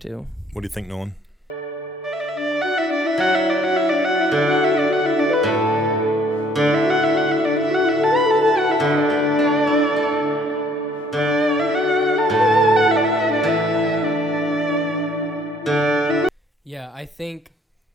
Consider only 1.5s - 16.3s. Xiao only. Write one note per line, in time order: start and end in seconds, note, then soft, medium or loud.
2.36 2.60 D4 medium
2.63 2.76 F#4 medium
2.77 2.92 E4 medium
2.90 3.07 D4 medium
3.05 3.22 E4 medium
3.21 3.35 F#4 medium
3.34 3.65 E4 medium
3.63 3.80 F#4 medium
3.78 3.94 E4 medium
3.92 4.06 D4 medium
4.07 4.21 F#4 medium
4.19 4.35 E4 medium
4.34 4.50 D4 medium
4.48 4.77 F#4 medium
4.75 4.91 D4 medium
4.89 5.03 F#4 medium
5.04 5.16 E4 medium
5.17 5.27 D4 medium
5.27 5.46 B4 medium
5.27 5.30 D5 medium
5.44 6.00 A4 medium
6.58 6.74 D4 medium
6.72 6.88 E4 medium
6.86 7.00 F#4 medium
7.01 7.17 E4 medium
7.15 7.26 F#4 medium
7.26 7.42 E4 medium
7.26 7.31 F#4 medium
7.44 7.58 D4 medium
7.57 7.72 E4 medium
7.70 7.87 F#4 medium
7.85 7.97 E4 medium
7.98 8.13 A4 medium
8.12 8.27 B4 medium
8.26 8.39 A4 medium
8.40 8.53 A4 medium
8.54 8.70 F#4 medium
8.69 8.82 E4 medium
8.83 10.53 D4 medium
11.17 11.62 D4 medium
11.61 11.67 E4 medium
11.68 11.70 D4 soft
11.68 11.73 E4 soft
11.74 12.20 F#4 medium
12.18 12.32 A4 medium
12.32 12.42 A4 medium
12.40 12.49 B4 medium
12.47 12.57 A4 medium
12.55 12.65 B4 medium
12.63 12.89 A4 medium
12.88 13.02 E4 medium
13.03 13.31 E4 medium
13.30 13.43 D4 medium
13.44 14.04 E4 medium
14.02 15.41 D4 medium
15.62 15.69 E4 medium
15.68 16.11 D4 medium
16.09 16.25 E4 medium
16.23 16.29 F#4 medium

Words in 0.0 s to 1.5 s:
too. what do you think, Nolan?